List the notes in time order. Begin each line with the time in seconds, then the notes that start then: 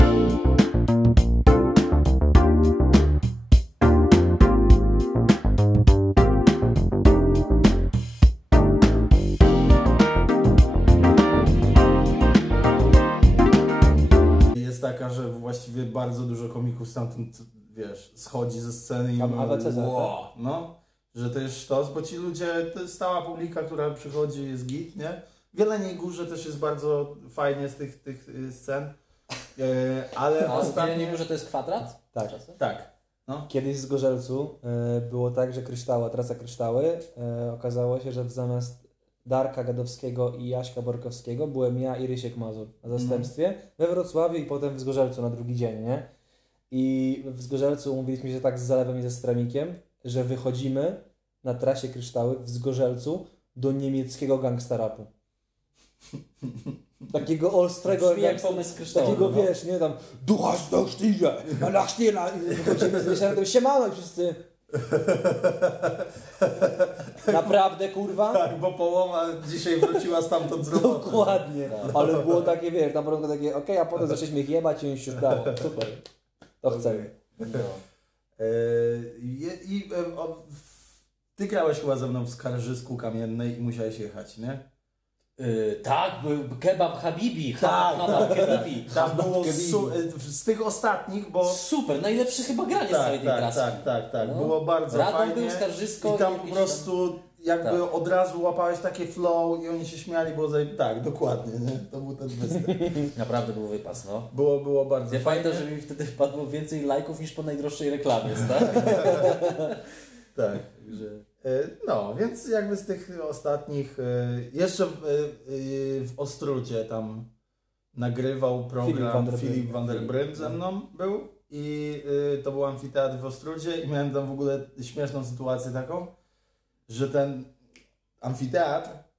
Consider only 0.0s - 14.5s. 0.00 A#1 C4 D4 F4 A4, kick, crash, muted conga
0.28 closed hi-hat, muted conga
0.45 C2
0.58 snare, clap, closed hi-hat, high conga
0.74 A#1
0.88 A#2, closed hi-hat
1.05 low conga
1.17 A#1, kick, closed hi-hat, muted conga
1.47 C2 C4 D4 F4 A4, kick, closed hi-hat, low conga
1.76 snare, clap, closed hi-hat, high conga
1.92 D2
2.05 C2, closed hi-hat, high conga
2.21 D2
2.35 D#2 A#3 D4 F4 G4, kick, closed hi-hat, muted conga
2.63 closed hi-hat, muted conga
2.80 C2
2.93 D2, snare, clap, closed hi-hat, high conga
3.23 closed hi-hat, low conga
3.52 kick, closed hi-hat, muted conga
3.81 D#2 A#3 D4 F4 G4, closed hi-hat, low conga
4.12 F2, snare, clap, closed hi-hat, high conga
4.40 G#1 A#3 C4 F4 G4, kick, closed hi-hat, high conga
4.70 kick, closed hi-hat, muted conga
5.00 closed hi-hat
5.15 A#1
5.29 snare, clap, closed hi-hat, high conga
5.45 G#1
5.58 G#2, closed hi-hat
5.75 low conga
5.87 G2, kick, closed hi-hat, muted conga
6.17 G#1 A#3 C4 F4 G4, kick, closed hi-hat, low conga
6.47 snare, clap, closed hi-hat, high conga
6.62 A#1
6.76 F1, closed hi-hat, high conga
6.92 G1
7.05 F1 A3 D4 D#4 G4, kick, closed hi-hat, muted conga
7.35 closed hi-hat
7.50 A1
7.64 F1, snare, clap, closed hi-hat, high conga
7.93 open hi-hat, low conga
8.22 kick, closed hi-hat, muted conga
8.52 G1 A3 D4 D#4 G4, kick, closed hi-hat, low conga
8.82 A1, snare, clap, closed hi-hat, high conga
9.11 G1, kick, open hi-hat, high conga
9.40 F1 D#3 G3 A#3 C4 D#4 F4 G4, kick, crash, muted conga
9.69 D4 A#4 D5, kick, closed hi-hat, muted conga
9.85 A#1 G3 D#4 C5, closed hi-hat
9.99 G3 D#4 A#4, snare, clap, high conga
10.15 F1
10.29 A#3 C4 D#4 G4, closed hi-hat
10.44 G1, closed hi-hat, low conga
10.58 kick, closed hi-hat, muted conga
10.74 F1
10.88 F2, kick, closed hi-hat, low conga
11.03 A#3 C4 D#4 G4, closed hi-hat
11.17 D4 A#4 D5, snare, clap, high conga
11.33 F1
11.46 F1, closed hi-hat, high conga
11.62 G1, closed hi-hat
11.75 F1 G3 A#3 C4 D#4 G4 C5, kick, closed hi-hat, muted conga
12.06 closed hi-hat
12.21 A#1 G3 D#4 C5, closed hi-hat
12.35 snare, clap, high conga
12.50 G1 G3 D#4 A#4
12.64 G3 A#3 C4 D#4 G4 A#4, closed hi-hat, low conga
12.79 A#1, closed hi-hat
12.93 G3 D#4 C5, kick, closed hi-hat, muted conga
13.23 F1, kick, closed hi-hat, low conga
13.39 A#3 C4 D#4 F4, closed hi-hat
13.46 G4
13.53 snare, clap, high conga
13.67 G3 D#4 A#4, closed hi-hat
13.82 D2, kick, closed hi-hat, high conga
13.98 closed hi-hat
14.11 D#2 D3 G3 A3 D4 F4 G4, kick, closed hi-hat, muted conga
14.40 kick, closed hi-hat, muted conga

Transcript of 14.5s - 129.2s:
jest taka, że właściwie bardzo dużo komików stamtąd, wiesz, schodzi ze sceny i Tam mówią, ABC, tak? wow, no, że to jest sztos, bo ci ludzie, to jest stała publika, która przychodzi, jest git, nie? W Jeleniej Górze też jest bardzo fajnie z tych, tych y, scen, y, ale A ostatnio... nie że to jest kwadrat? Tak. Czasem? Tak, no. Kiedyś z Gorzelcu e, było tak, że kryształa, trasa kryształy, okazało się, że zamiast Darka Gadowskiego i Jaśka Borkowskiego byłem ja i Rysiek Mazur na zastępstwie we Wrocławiu i potem w Zgorzelcu na drugi dzień, nie? I w Zgorzelcu umówiliśmy się tak z Zalewem i ze Stramikiem, że wychodzimy na trasie kryształy w Zgorzelcu do niemieckiego gangsterapu. Takiego ostrego jak pomysł. Takiego no. wiesz, nie tam Du hast doch Stiege, na Lachstila i wychodzimy z Rysiakiem, siemano i wszyscy Naprawdę, kurwa? Tak, bo połowa dzisiaj wróciła stamtąd z roboty. Dokładnie. Ale było takie, wiesz, na początku takie, okej, a potem zaczęliśmy ich jebać i już brawo. Super. To chcemy. No. E, je- I e, o, ty grałeś chyba ze mną w Skarżysku Kamiennej i musiałeś jechać, nie? Yy, tak, był kebab Habibi. Tak, kebab Habibi. Tam było su- z tych ostatnich, bo... Super, najlepsze chyba granie z Tak, całej tej tak, traski. tak, tak, tak. No. Było bardzo Radom fajnie. był, Skarżysko I tam i po prostu jakby Tak. od razu łapałeś takie flow i oni się śmiali, bo zaje... tak, dokładnie, nie? To był ten występ. Naprawdę był wypas, no. Było, było bardzo Ja fajnie. pamiętam, że mi wtedy wpadło więcej lajków niż po najdroższej reklamie, tak? Tak. Także... E, No, więc jakby z tych ostatnich, e, jeszcze w, e, w Ostrudzie tam nagrywał program Filip van der Filip Brink. van der Brink ze mną był i to był amfiteatr w Ostrudzie i miałem tam w ogóle śmieszną sytuację taką, że ten amfiteatr